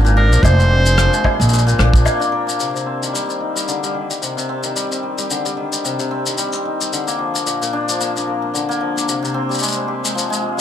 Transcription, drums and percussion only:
0.06 shaker
0.33 shaker
0.43 kick, low woodblock, shaker
0.60 shaker
0.86 shaker
0.98 cross-stick, shaker
1.14 shaker
1.24 kick, low woodblock
1.41 shaker
1.49 shaker
1.53 shaker
1.58 shaker
1.68 shaker
1.79 cross-stick
1.94 kick, shaker
2.06 low woodblock, shaker
2.22 shaker
2.49 shaker
2.60 shaker
2.76 shaker
3.03 shaker
3.15 shaker
3.30 shaker
3.57 shaker
3.68 shaker
3.84 shaker
4.11 shaker
4.23 shaker
4.38 shaker
4.63 shaker
4.76 shaker
4.92 shaker
5.18 shaker
5.31 shaker
5.46 shaker
5.73 shaker
5.85 shaker
5.99 shaker
6.26 shaker
6.38 shaker
6.53 shaker
6.81 shaker
6.93 shaker
7.08 shaker
7.35 shaker
7.47 shaker
7.62 shaker
7.89 shaker
8.01 shaker
8.17 shaker
8.55 shaker
8.71 shaker
8.98 shaker
9.09 shaker
9.25 shaker
9.51 shaker
9.54 shaker
9.59 shaker
9.63 shaker
9.68 shaker
9.72 shaker
10.05 shaker
10.18 shaker
10.33 shaker

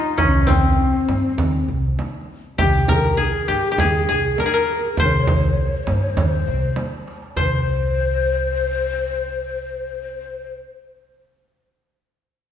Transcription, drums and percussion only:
0.18 frame drum, darbuka dum
0.48 frame drum, darbuka dum
0.81 darbuka ka
0.95 darbuka ka
1.09 frame drum
1.25 darbuka ka
1.38 frame drum, darbuka dum
1.70 darbuka ka
1.99 darbuka tek, frame drum
2.15 darbuka ka
2.29 darbuka ka
2.45 darbuka ka
2.59 frame drum, darbuka dum
2.88 frame drum, darbuka dum
3.20 darbuka ka
3.34 darbuka ka
3.50 darbuka tek
3.65 darbuka ka
3.78 frame drum, darbuka dum
4.38 darbuka tek, frame drum
4.55 darbuka ka
4.70 darbuka ka
4.84 darbuka ka
4.97 frame drum, darbuka dum
5.27 frame drum, darbuka dum
5.59 darbuka ka
5.73 darbuka ka
5.87 darbuka tek, frame drum
6.04 darbuka ka
6.17 frame drum, darbuka dum
6.34 darbuka ka
6.49 darbuka ka
6.76 darbuka tek, frame drum
6.94 darbuka ka
7.07 darbuka tek
7.22 darbuka ka
7.36 frame drum, darbuka dum

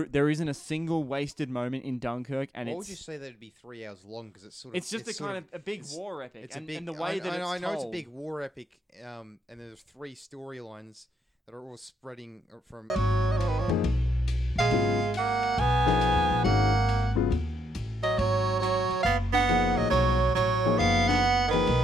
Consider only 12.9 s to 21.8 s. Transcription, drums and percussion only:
12.96 ride
13.40 hi-hat pedal, ride
13.69 ride
13.84 ride
14.28 hi-hat pedal, ride
14.71 ride
15.14 hi-hat pedal, ride
15.43 ride
15.58 ride
15.87 snare
16.01 hi-hat pedal, ride
16.45 ride
16.89 hi-hat pedal, ride
17.32 ride
17.75 hi-hat pedal, ride
18.03 ride
18.19 ride
18.63 hi-hat pedal, ride
18.91 ride
19.06 ride
19.34 snare
19.49 hi-hat pedal, ride
19.93 ride
20.36 hi-hat pedal, ride
20.80 ride
21.09 snare, ride
21.23 hi-hat pedal
21.53 ride
21.67 ride

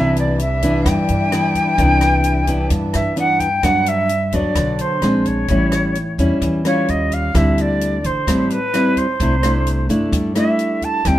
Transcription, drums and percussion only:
0.16 closed hi-hat
0.39 closed hi-hat
0.62 kick, closed hi-hat
0.86 kick, cross-stick, closed hi-hat
1.09 closed hi-hat
1.32 cross-stick, closed hi-hat
1.55 kick, closed hi-hat
1.78 kick, closed hi-hat
2.01 cross-stick, closed hi-hat
2.24 closed hi-hat
2.47 kick, closed hi-hat
2.70 kick, closed hi-hat
2.94 cross-stick, closed hi-hat
3.17 closed hi-hat
3.40 kick, closed hi-hat
3.63 kick, cross-stick, closed hi-hat
3.86 closed hi-hat
4.09 closed hi-hat
4.32 kick, closed hi-hat
4.55 kick, cross-stick, closed hi-hat
4.79 closed hi-hat
5.02 cross-stick, closed hi-hat
5.25 kick, closed hi-hat
5.48 kick, closed hi-hat
5.72 cross-stick, closed hi-hat
5.95 closed hi-hat
6.18 kick, closed hi-hat
6.42 kick, closed hi-hat
6.65 cross-stick, closed hi-hat
6.88 closed hi-hat
7.11 kick, closed hi-hat
7.35 kick, cross-stick, closed hi-hat
7.58 closed hi-hat
7.81 closed hi-hat
8.04 kick, closed hi-hat
8.27 kick, cross-stick, closed hi-hat
8.50 closed hi-hat
8.74 cross-stick, closed hi-hat
8.97 kick, closed hi-hat
9.20 kick, closed hi-hat
9.43 cross-stick, closed hi-hat
9.67 closed hi-hat
9.89 kick, closed hi-hat
10.13 kick, closed hi-hat
10.35 cross-stick, closed hi-hat
10.59 closed hi-hat
10.82 kick, closed hi-hat
11.05 kick, cross-stick, closed hi-hat

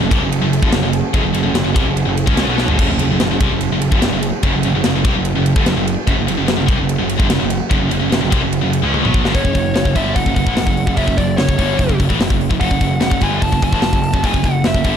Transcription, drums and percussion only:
0.11 kick, ride
0.32 ride
0.53 ride
0.63 kick
0.72 snare, ride
0.93 ride
1.14 kick, ride
1.34 ride
1.55 snare, ride
1.76 kick, ride
1.97 ride
2.17 ride
2.27 kick
2.37 snare, ride
2.58 snare
2.68 floor tom
2.79 kick, crash
2.99 ride
3.20 snare, ride
3.40 kick, ride
3.61 ride
3.82 ride
3.92 kick
4.02 snare, ride
4.23 ride
4.43 kick, ride
4.63 ride
4.84 snare, ride
5.05 kick, ride
5.25 ride
5.46 ride
5.56 kick
5.66 snare, ride
5.87 ride
6.07 kick, ride
6.28 ride
6.48 snare, ride
6.69 kick, ride
6.89 ride
7.09 ride
7.20 kick
7.30 snare, ride
7.50 ride
7.71 kick, ride
7.91 ride
8.12 snare, ride
8.32 kick, ride
8.53 ride
8.73 ride
8.94 high tom
9.05 mid tom
9.14 kick
9.25 snare
9.35 kick, open hi-hat
9.45 kick
9.55 kick, open hi-hat
9.76 snare, open hi-hat
9.85 kick
9.96 kick, open hi-hat
10.16 kick, open hi-hat
10.26 kick
10.36 kick, open hi-hat
10.47 kick
10.57 snare, open hi-hat
10.67 kick
10.77 open hi-hat
10.87 kick
10.97 kick, open hi-hat
11.08 kick
11.18 kick, open hi-hat
11.38 snare, open hi-hat
11.49 kick
11.59 kick, open hi-hat
11.79 kick, open hi-hat
11.89 kick
12.00 kick, open hi-hat
12.10 kick
12.21 snare, open hi-hat
12.30 kick
12.41 open hi-hat
12.51 kick
12.61 kick, open hi-hat
12.71 kick
12.81 kick, open hi-hat
13.01 snare, open hi-hat
13.11 kick
13.21 kick, open hi-hat
13.42 kick, open hi-hat
13.52 kick
13.62 kick, open hi-hat
13.73 kick
13.82 snare, open hi-hat
13.93 kick
14.04 open hi-hat
14.14 kick
14.24 kick, open hi-hat
14.34 kick
14.44 kick, open hi-hat
14.64 snare, open hi-hat
14.74 kick
14.84 kick, open hi-hat

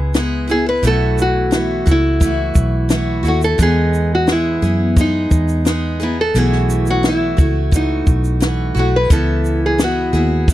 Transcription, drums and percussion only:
0.14 snare, shaker
0.49 shaker
0.83 shaker
1.18 shaker
1.52 snare, shaker
1.86 kick, shaker
2.21 kick, shaker
2.55 kick, shaker
2.90 snare, shaker
3.25 shaker
3.42 shaker
3.59 kick, shaker
3.94 shaker
4.28 snare, shaker
4.63 shaker
4.97 kick, shaker
5.31 kick, shaker
5.48 shaker
5.66 snare, shaker
6.00 shaker
6.35 shaker
6.52 snare
6.70 shaker
6.86 shaker
7.04 snare, shaker
7.38 kick, shaker
7.72 kick, shaker
8.07 kick, shaker
8.24 shaker
8.42 snare, shaker
8.77 shaker
9.10 kick, shaker
9.45 shaker
9.79 snare, shaker
10.14 shaker
10.48 kick, shaker

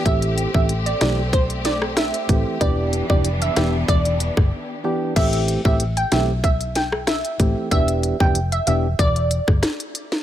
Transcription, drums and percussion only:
0.06 kick, closed hi-hat
0.22 closed hi-hat
0.38 closed hi-hat
0.54 kick
0.69 closed hi-hat
0.86 closed hi-hat
1.01 cross-stick, snare, closed hi-hat
1.33 kick, closed hi-hat
1.50 closed hi-hat
1.65 snare, closed hi-hat
1.82 cross-stick
1.97 cross-stick, snare, closed hi-hat
2.14 closed hi-hat
2.29 kick, closed hi-hat
2.61 kick, closed hi-hat
2.93 closed hi-hat
3.10 kick
3.25 closed hi-hat
3.42 closed hi-hat
3.56 cross-stick, snare, closed hi-hat
3.88 kick, closed hi-hat
4.05 closed hi-hat
4.20 closed hi-hat
4.37 kick, cross-stick
5.16 kick, closed hi-hat, crash
5.33 closed hi-hat
5.48 closed hi-hat
5.65 kick
5.80 closed hi-hat
5.97 closed hi-hat
6.12 cross-stick, snare, closed hi-hat
6.44 kick, closed hi-hat
6.61 closed hi-hat
6.75 snare, closed hi-hat
6.92 cross-stick
7.07 cross-stick, snare, closed hi-hat
7.25 closed hi-hat
7.40 kick, closed hi-hat
7.72 kick, closed hi-hat
7.88 closed hi-hat
8.03 closed hi-hat
8.20 kick
8.35 closed hi-hat
8.52 closed hi-hat
8.67 closed hi-hat
8.99 kick, closed hi-hat
9.16 closed hi-hat
9.31 closed hi-hat
9.48 kick, cross-stick
9.63 cross-stick, snare, closed hi-hat
9.80 closed hi-hat
9.95 closed hi-hat
10.12 snare

